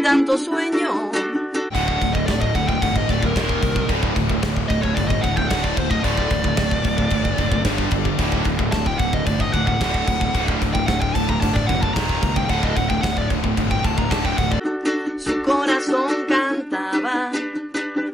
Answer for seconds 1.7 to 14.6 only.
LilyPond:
<<
  \new Staff \with { instrumentName = "Lead electric guitar" } { \time 4/4 \tempo 4 = 112 fis''8. ees''16 d''16 ees''16 fis''16 g''16 fis''16 ees''16 d''16 bes'4~ bes'16 | r4. ees''16 cis''16 d''16 ees''16 fis''16 g''16 fis''16 d''16 c''16 ees''16 | d''2. r4 | r4 a''16 g''16 fis''16 ees''16 d''16 ees''16 fis''16 fis''4~ fis''16~ |
fis''16 r8 g''16 fis''16 g''16 a''16 bes''16 a''16 d''16 fis''16 a''16 bes''8. g''16 | fis''16 ees''16 fis''16 g''16 fis''16 d''16 r8. g''16 a''16 bes''16 a''16 g''16 fis''16 d''16 | }
  \new Staff \with { instrumentName = "Distorted electric guitar" } { \clef bass \time 4/4 <d, a, d>8 <d, a,>16 <d, a,>16 <d, a,>8 <d, a,>16 <d, a,>16 <d, a,>8 <d, a,>16 <d, a,>16 <ees, bes, ees>8 <ees, bes,>16 <ees, bes,>16 | <d, a, d>8 <d, a,>16 <d, a,>16 <d, a,>8 <d, a,>16 <d, a,>16 <d, a,>8 <d, a,>16 <d, a,>16 <d, a, d>8 <d, a,>16 <d, a,>16 | <d, a, d>8 <d, a,>16 <d, a,>16 <d, a,>8 <d, a,>16 <d, a,>16 <d, a,>8 <d, a,>16 <d, a,>16 <g, d g>8 <g, d>16 <g, d>16 | <d, a, d>8 <d, a,>16 <d, a,>16 <d, a,>8 <d, a,>16 <d, a,>16 <d, a,>8 <d, a,>16 <d, a,>16 <d, a, d>8 <d, a,>16 <d, a,>16 |
<d, a, d>8 <d, a,>16 <d, a,>16 <d, a,>8 <d, a,>16 <d, a,>16 <d, a,>8 <d, a,>16 <d, a,>16 <ees, bes, ees>8 <ees, bes,>16 <ees, bes,>16 | <d, a, d>8 <d, a,>16 <d, a,>16 <d, a,>8 <d, a,>16 <d, a,>16 <d, a,>8 <d, a,>16 <d, a,>16 <d, a, d>8 <d, a,>16 <d, a,>16 | }
  \new Staff \with { instrumentName = "Distorted electric guitar" } { \clef bass \time 4/4 <d, a, d>8 <d, a,>16 <d, a,>16 <d, a,>8 <d, a,>16 <d, a,>16 <d, a,>8 <d, a,>16 <d, a,>16 <ees, bes, ees>8 <ees, bes,>16 <ees, bes,>16 | <d, a, d>8 <d, a,>16 <d, a,>16 <d, a,>8 <d, a,>16 <d, a,>16 <d, a,>8 <d, a,>16 <d, a,>16 <d, a, d>8 <d, a,>16 <d, a,>16 | <d, a, d>8 <d, a,>16 <d, a,>16 <d, a,>8 <d, a,>16 <d, a,>16 <d, a,>8 <d, a,>16 <d, a,>16 <g, d g>8 <g, d>16 <g, d>16 | <d, a, d>8 <d, a,>16 <d, a,>16 <d, a,>8 <d, a,>16 <d, a,>16 <d, a,>8 <d, a,>16 <d, a,>16 <d, a, d>8 <d, a,>16 <d, a,>16 |
<d, a, d>8 <d, a,>16 <d, a,>16 <d, a,>8 <d, a,>16 <d, a,>16 <d, a,>8 <d, a,>16 <d, a,>16 <ees, bes, ees>8 <ees, bes,>16 <ees, bes,>16 | <d, a, d>8 <d, a,>16 <d, a,>16 <d, a,>8 <d, a,>16 <d, a,>16 <d, a,>8 <d, a,>16 <d, a,>16 <d, a, d>8 <d, a,>16 <d, a,>16 | }
  \new Staff \with { instrumentName = "Distorted electric guitar" } { \clef bass \time 4/4 <d, a, d>2~ <d, a, d>8 <d, a, d>8 <ees, bes, ees>4 | <d, a, d>2~ <d, a, d>8 <d, a, d>8 <d, a, d>4 | <d, a, d>2~ <d, a, d>8 <d, a, d>8 <g, d g>4 | <d, a, d>2~ <d, a, d>8 <d, a, d>8 <d, a, d>4 |
<d, a, d>2~ <d, a, d>8 <d, a, d>8 <ees, bes, ees>4 | <d, a, d>2~ <d, a, d>8 <d, a, d>8 <d, a, d>4 | }
  \new Staff \with { instrumentName = "Picked electric bass" } { \clef bass \time 4/4 d,,8 d,,8 d,,8 d,,8 g,,8 d,,8 ees,,8 c,8 | d,,8 d,,8 d,,8 d,,8 g,,8 d,,8 d,,8 d,,8 | d,,8 d,,8 d,,8 d,,8 g,,8 fis,,8 g,,8 g,,8 | d,,8 d,,8 d,,8 d,,8 g,,8 d,,8 d,,8 d,,8 |
d,,8 d,,8 d,,8 d,,8 g,,8 fis,,8 ees,,8 cis,8 | d,,8 d,,8 d,,8 d,,8 g,,8 d,,8 d,,8 d,,8 | }
  \new DrumStaff \with { instrumentName = "Drums" } \drummode { \time 4/4 <cymc bd>16 bd16 <cymc bd>16 bd16 <cymc bd sn>16 bd16 <cymc bd>16 bd16 <cymc bd>16 bd16 <cymc bd>16 bd16 <cymc bd sn>16 bd16 <cymc bd>16 bd16 | <cymc bd>16 bd16 <cymc bd>16 bd16 <cymc bd sn>16 bd16 <cymc bd>16 bd16 <cymc bd>16 bd16 <cymc bd>16 bd16 <cymc bd sn>16 bd16 <cymc bd>16 bd16 | <cymc bd>16 bd16 <cymc bd>16 bd16 <cymc bd sn>16 bd16 <cymc bd>16 bd16 <cymc bd>16 bd16 <cymc bd>16 bd16 <cymc bd sn>16 bd16 <cymc bd>16 bd16 | <cymc bd>16 bd16 <cymc bd>16 bd16 <cymc bd sn>16 bd16 <cymc bd>16 bd16 <cymc bd>16 bd16 <cymc bd>16 bd16 <cymc bd sn>16 bd16 <cymc bd>16 bd16 |
<cymc bd>16 bd16 <cymc bd>16 bd16 <cymc bd sn>16 bd16 <cymc bd>16 bd16 <cymc bd>16 bd16 <cymc bd>16 bd16 <cymc bd sn>16 bd16 <cymc bd>16 bd16 | <cymc bd>16 bd16 <cymc bd>16 bd16 <cymc bd sn>16 bd16 <cymc bd>16 bd16 <cymc bd>16 bd16 <cymc bd>16 bd16 <cymc bd sn>16 bd16 <cymc bd>16 bd16 | }
>>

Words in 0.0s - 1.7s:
tanto sueño,